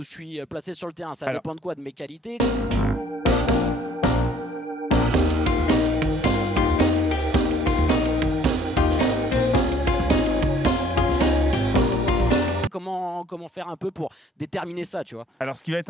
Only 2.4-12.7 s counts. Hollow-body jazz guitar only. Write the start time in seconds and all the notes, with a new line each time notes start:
Already playing: A#3
5.46 F4
5.68 D#4
6.24 F4
6.56 F4
6.79 D#4
7.11 G4
7.66 F4
7.89 D#4
8.77 F4
8.99 D#4
9.31 C4
9.87 F4
10.10 D#4
10.65 F4
10.97 F4
11.20 D#4
11.53 G4
12.08 F4
12.30 D4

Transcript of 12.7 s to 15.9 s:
comment, comment faire un peu pour déterminer ça, tu vois Alors, ce qui va être